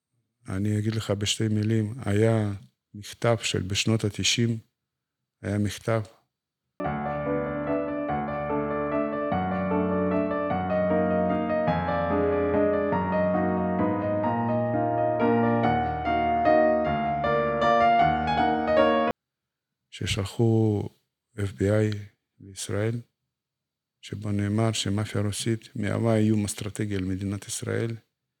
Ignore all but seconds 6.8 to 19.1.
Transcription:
<<
  \new Staff \with { instrumentName = "Grand piano" } { \time 3/4 \key d \major \tempo 4 = 149 << { r2. | r2. | r2. | \key ees \minor r2. |
r2. | r2. | r2 bes'4 | ges''4 f''4 ees''4 |
f''4 d''4 d''8 f''8 | ges''8. aes''16 ges''8. ees''16 des''8. ces''16 | } \\ { fis''8 d''8 b'8 d''8 e''8 d''8 | fis''8 d''8 a'8 d''8 e''8 d''8 | fis''8 d''8 a'8 d''8 e''8 d''8 | ges''8 ees''8 bes'8 ees''8 f''8 ees''8 |
aes''8 d''8 aes'8 d''8 ees''8 d''8 | bes''8 ees''8 ges'8 ees''8 ces'''8 ees''8 | bes''8 ees''8 f'8 ees''8 bes''8 d''8 | r2. |
r2. | r2. | } >> }
  \new Staff \with { instrumentName = "Grand piano" } { \time 3/4 \key d \major d,4 <b d'>4 <b d'>4 | d,4 <a d'>4 <a d'>4 | fis,4 <a d'>4 <a d'>4 | \key ees \minor ges,4 <bes ees'>4 <bes ees'>4 |
f,4 <aes d'>4 <aes d'>4 | ges,4 <bes ees'>4 <aes, ces' ees'>4 | bes,4 <bes ees'>4 <bes, bes d'>4 | ees,4 <bes ees' ges'>4 <bes ees' ges'>4 |
d,4 <bes f' bes'>4 <bes f' bes'>4 | ees,4 <bes ees' bes'>4 <bes ees' bes'>4 | }
>>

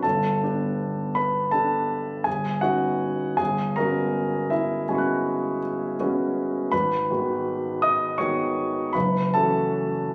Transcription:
<<
  \new Staff \with { instrumentName = "Grand piano" } { \time 9/8 \key fis \major \tempo 4. = 54 << { r1 r8 | r2 <gis'' b'' cis''' fis'''>2~ <gis'' b'' cis''' fis'''>8 | r1 r8 | } \\ { <a' a''>4. <b' b''>8 <a' a''>4 <gis' gis''>8 <fis' fis''>4 | <gis' gis''>8 <ais' ais''>4 <e' e''>4. r4. | <b' b''>4. <dis'' dis'''>8 <cis'' cis'''>4 <b' b''>8 <a' a''>4 | } >> }
  \new Staff \with { instrumentName = "Grand piano" } { \time 9/8 \key fis \major g,,8 <b d' g'>4. <b d' g'>4 g,,8 <b cis' dis'>4 | g,,8 <gis b cis' fis'>4. <gis b cis' fis'>4. <gis b cis' fis'>4 | gis,,8 <dis gis b fis'>4. <dis gis b fis'>4 fis,,8 <e a cis' fis'>4 | }
>>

